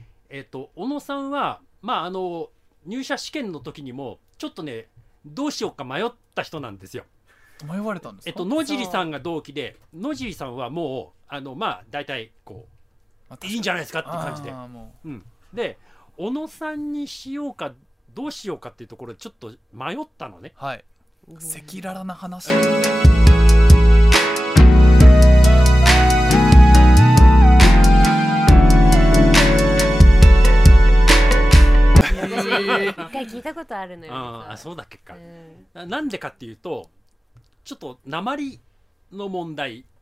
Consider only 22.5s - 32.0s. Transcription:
Already playing: E3 G#3 A3 C#4 E4 G4 G#4 B4 C#5 F#5 C#6 E6
22.63 closed hi-hat
22.84 closed hi-hat
23.05 A1, kick, closed hi-hat
23.27 A1 G#4, kick, closed hi-hat
23.49 closed hi-hat
23.70 A1, kick, closed hi-hat
24.14 E4 G#4 C#5, clap, closed hi-hat
24.36 closed hi-hat
24.56 B1 B2 D#3 F#3 A3 B3 F#5 B5 D#6, kick, closed hi-hat
24.60 F#4
25.00 B1 B2 A4 D#5, kick, closed hi-hat
25.22 closed hi-hat
25.44 A3 E5, closed hi-hat
25.66 closed hi-hat
25.82 F5
25.87 A3 D#4 F#4 F#5, clap, closed hi-hat
26.09 A1, closed hi-hat
26.29 D#3 F#3 A3 B3 G#5, closed hi-hat
26.33 A4
26.52 B1, kick, closed hi-hat
26.75 F#3 D#4, closed hi-hat
26.96 B2 A5, closed hi-hat
27.16 B1 D#3 F#3 A3 B3 A4, kick, closed hi-hat
27.41 F#5
27.60 F1 D#3 F3 G3 A3 C4 F4 F5 G5, clap, closed hi-hat
27.84 closed hi-hat
28.05 A3, closed hi-hat
28.47 E1 D3 E3 F#3 A3 C#4 E4 A4 B4 F#5 A5 C#6, kick, closed hi-hat
28.70 closed hi-hat
28.92 D4 E5, closed hi-hat
29.12 D3 F#3 A3 C#4 E4, closed hi-hat
29.35 D4 A4 C#5, clap, closed hi-hat
29.57 F#1, closed hi-hat
29.79 closed hi-hat
30.00 E1, kick, closed hi-hat
30.22 E1 A4, kick, closed hi-hat
30.45 cross-stick, closed hi-hat
30.66 E1, kick, closed hi-hat
31.09 D4 E4 A4 C#5, clap, closed hi-hat
31.31 cross-stick, closed hi-hat
31.53 E1 D4, kick, clap, open hi-hat
31.95 F#1 E3 F#3 G#3 A3 B3 C#5 F#5 B5 E6, kick, closed hi-hat

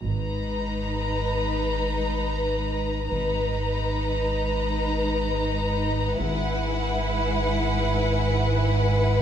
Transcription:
0.04 G#1 G#2 D#4 B4 A#5
3.12 G#1 G#2 D#4 B4 A#5
6.19 G#1 G#2 E4 B4 F#5 G#5 B5

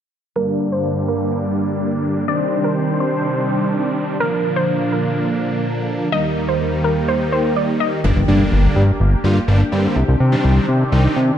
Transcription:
0.36 G2 D3 G3 A#3 D4 A#4 D5
0.72 C5
1.08 A#4
2.28 C3 D#3 G3 C4 D4 C5 D5
2.64 A#4
3.00 C5
4.20 A#2 D3 F3 A#3 D4 A#4 F5
4.56 C5
4.92 A#4
6.12 D#2 D#3 G3 A#3 D#4 G4 D#5
6.49 C5
6.84 A#4
7.08 C5
7.32 C5
7.56 D5
7.80 D#5
8.04 G1 D3 G3 A#3 D4 G4, impact
8.16 G1
8.28 G2 D3 G3 A#3 D4
8.52 G1
8.76 G2
9.00 G1
9.24 G2 D3 G3 A#3 F4
9.48 G1 D3 G3 A#3 D4
9.72 G2 D3 G3 A#3 C4
9.96 C2 C3 D#3 C4
10.08 C2
10.20 C3
10.32 D#3 G3 C4 D4
10.44 C2
10.68 C3
10.92 C2 D#3 G3 C4 D#4
11.16 C3

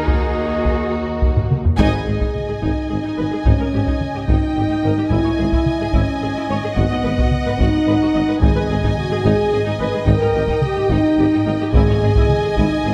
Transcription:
Already playing: D#2 D#4 G#4
0.08 A#3 F#4 D#5, taiko
0.65 F#3 A#4, taiko
0.93 F#4
1.22 taiko
1.37 taiko low-mid
1.50 F#3 A#4, taiko mid
1.65 taiko low
1.78 G#1 G#2 D#4 G#4 D#5 G#5, taiko
1.93 G#2 B4
2.06 G#1 G#2 G#4
2.20 G#2 D#4, taiko
2.35 taiko mid
2.48 G#2 G#4
2.62 G#1 G#2 D#4, taiko
2.90 G#1 G#2 G#4
3.04 G#2 D#4
3.18 G#1 G#2 B4
3.31 G#2 G#4
3.45 G#1 G#2 C#4 D#4, taiko
3.59 G#2 A#4
3.73 G#1 G#2 G4
3.87 G#2 D#4, taiko
4.01 taiko mid
4.15 G#2 G4
4.28 G#1 G#2 D#4 G5, taiko
4.55 G#1 G#2 G4
4.69 G#2 D#4
4.83 G#1 G#2 A#4
4.97 G#2 G4
5.10 G#1 G#2 E4 D#5 G#5, taiko
5.25 G#2 C#5
5.38 G#1 G#2 G#4
5.52 G#2 E4, taiko
5.66 taiko mid
5.80 G#2 G#4
5.92 G#1 G#2 C#4 E4, taiko
6.22 G#1 G#2 G#4
6.36 G#2 E4
6.49 G#1 G#2 C#5
6.63 G#2 G#4
6.76 G#1 G#2 B3 F#4 F#5, taiko
6.92 G#2 D#5
7.04 G#1 G#2 B4
7.18 G#2 F#4, taiko
7.31 taiko mid
7.46 G#2 B4
7.58 G#1 G#2 D#4 F#4, taiko
7.87 G#1 G#2 B4
8.01 G#2 F#4
8.14 G#1 G#2 D#5
8.29 G#2 B4
8.41 G#1 G#2 D#4 G#4 D#5 G#5, taiko
8.56 G#2 B4
8.70 G#1 G#2 G#4
8.83 G#2 D#4, taiko
8.96 F#4, taiko mid
9.11 G#2 G#4
9.24 G#1 G#2 D#4 G#4, taiko
9.52 G#1 G#2 G#4
9.65 G#2 D#4
9.79 G#1 G#2 B4
9.93 G#2 G#4
10.06 G#1 G#2 D#4 A#4 G5, taiko
10.21 G#2 A#4
10.35 G#1 G#2 G4
10.48 G#2 D#4, taiko
10.62 G4, taiko mid
10.76 G#2 G4
10.89 G#1 G#2 D#4, taiko
11.18 G#1 G#2 G4
11.32 G#2 D#4
11.46 G#1 G#2 D#4 A#4
11.60 G#2 G4
11.73 G#1 G#2 E4 G#4 D#5 G#5, taiko
11.89 G#2 C#5
12.02 G#1 G#2 G#4
12.16 G#2 E4, taiko
12.29 taiko mid
12.44 G#2 G#4
12.57 G#1 G#2 D#4 E4, taiko
12.85 G#1 G#2 G#4

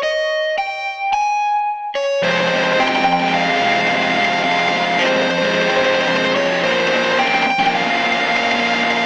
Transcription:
0.03 D#5
0.58 G5
1.13 G#5
1.95 C#5
2.22 F2 C3 F3 G#3 C4 C5
2.31 C5
2.40 C5
2.48 C3 F3 C5
2.53 G#3 C4 C5
2.64 C5
2.73 C5
2.78 F2 C3 F3 G#3 C4 G5
2.88 C4 G5
2.93 F3 G#3 G5
3.04 G5, muted distorted electric guitar stroke
3.13 G5
3.20 F3 G#3 C4 G5
3.28 G5
3.34 F5
3.41 F5
3.47 F3 G#3 C4 F5
3.57 C3 F5
3.62 F3 G#3 C4 F5
3.73 G#3 C4 F5
3.78 F3 F5
3.87 F2 C3 F3 G#3 F5
3.91 C4
3.96 F5
4.02 F5
4.10 F5
4.16 C3 F3 G#3 C4 F5
4.25 F5
4.30 F3 G#3 C4 F5
4.43 F2 C3 F3 G#3 C4 F5
4.52 F5
4.60 F5
4.68 C3 F3 F5
4.73 G#3 C4
4.77 F5
4.85 F5
4.94 F5
4.98 F2 C3 F3 G#3 C4 C5
5.06 C5
5.12 F3 G#3 C4
5.16 C5
5.22 C5
5.27 C5, muted distorted electric guitar stroke
5.38 G#3 C4 C5
5.42 F3 C5
5.55 C5
5.62 C5
5.67 F3 G#3 C4 C5
5.77 C5
5.81 C3 F3 G#3 C4
5.85 C5
5.94 F3 G#3 C4 C5
6.01 C5
6.08 F2 C3 F3 G#3 C4 C5
6.17 C5
6.25 C5
6.35 C3 F3 G#3 C4 C#5
6.49 F3 G#3 C4
6.62 A#2 F3 A#3 C#4 C5
6.71 C5
6.80 C5
6.87 A#2 C5
6.92 F3 A#3 C#4
6.96 C5
7.04 C5
7.12 C5
7.17 A#2 F3 A#3 C#4 G5
7.28 C#4 G5
7.33 F3 A#3 G5
7.43 G5, muted distorted electric guitar stroke
7.50 G5
7.59 F3 A#3 C#4 G5
7.66 G5
7.75 F5
7.84 C#4 F5
7.88 F3 A#3 F5
7.98 A#2 F3 A#3 F5
8.03 C#4 F5
8.13 F3 A#3 C#4 F5
8.21 F5
8.27 A#2 F3 A#3 C#4 F5
8.37 F5
8.44 F5
8.51 A#2 F5
8.56 F3 A#3 C#4 F5
8.67 A#3 C#4 F5
8.72 F3 F5
8.82 A#2 F3 A#3 C#4 F5
8.91 F5
8.98 F5

